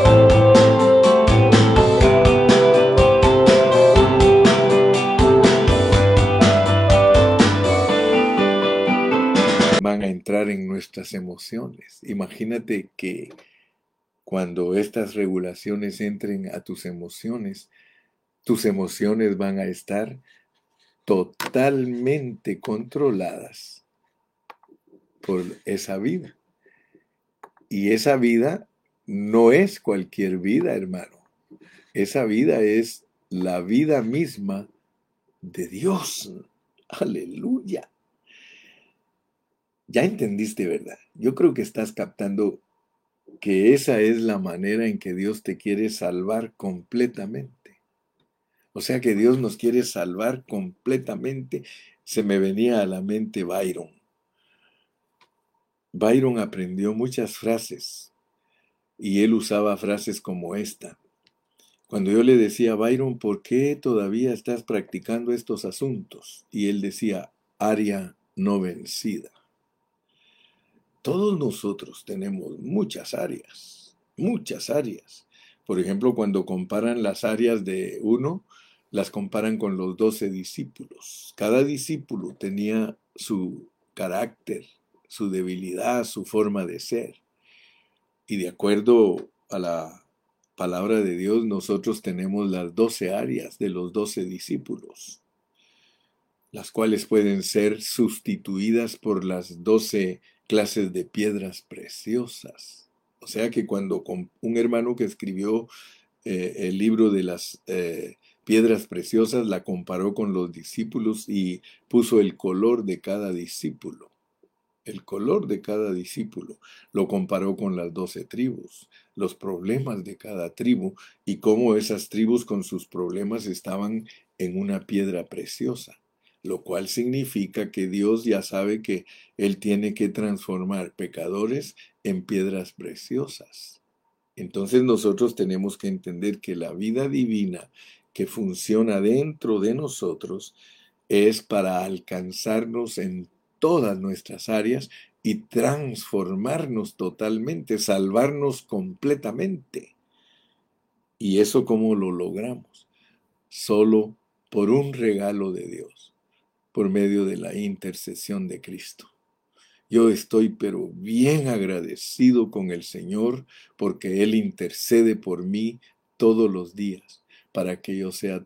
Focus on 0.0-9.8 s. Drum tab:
HH |x-x-x-x-x-x-x-o-|x-x-x-x-x-x-x-o-|x-x-x-x-x-x-x-o-|x-x-x-x-x-x-x-o-|
SD |----o-----o-o---|----o-----o-o---|----o-------o---|----o-----o-o---|
BD |o-o-------o---o-|o-o-----o-o-----|o-o-------o---o-|o-o-----o-o-----|

HH |----------------|
SD |------------oooo|
BD |----------------|